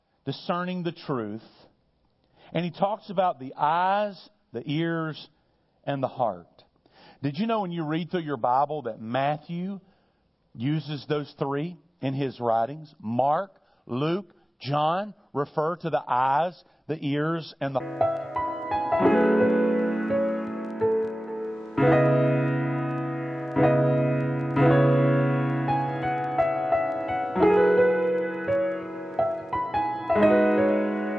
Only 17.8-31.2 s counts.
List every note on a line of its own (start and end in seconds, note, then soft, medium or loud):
17.80 18.98 C#3 medium
17.80 19.00 B3 medium
17.80 19.02 E4 medium
17.80 18.38 D#5 medium
18.01 18.20 E5 medium
18.36 18.68 B5 medium
18.71 18.91 G#5 medium
18.92 19.25 E5 medium
18.99 21.77 F#3 medium
18.99 21.78 C#4 medium
19.05 21.80 E4 medium
19.05 19.36 G#4 medium
19.05 21.81 G#4 medium
19.10 21.83 A3 medium
19.10 21.84 B4 medium
19.40 20.06 B4 medium
20.10 20.41 C#5 medium
20.81 21.00 A4 medium
21.78 23.51 C#3 medium
21.82 23.54 B3 medium
21.87 23.56 E4 medium
21.92 23.59 D#5 medium
23.56 24.55 C#3 medium
23.56 24.60 B3 medium
23.60 24.64 E4 soft
23.60 24.65 D#5 medium
24.56 27.35 C#3 medium
24.61 27.37 B3 medium
24.66 27.39 E4 medium
24.71 27.42 C#5 medium
25.68 26.00 G#5 medium
26.02 26.35 F#5 medium
26.38 26.70 E5 medium
26.72 27.04 E5 medium
27.08 27.40 F#5 medium
27.35 29.44 F#3 medium
27.40 29.46 E4 medium
27.40 27.73 G#4 loud
27.45 29.49 G#4 medium
27.50 27.54 A#4 medium
27.56 29.54 B4 medium
27.77 28.43 B4 medium
28.48 28.79 C#5 medium
29.19 29.37 E5 medium
29.53 29.73 B5 medium
29.74 30.07 G#5 medium
30.10 30.42 E5 medium
30.15 31.19 G#3 medium
30.20 31.19 D#4 medium
30.20 30.53 D#5 loud
30.25 31.19 F#4 medium
30.30 31.19 B4 medium
30.58 31.19 C#5 medium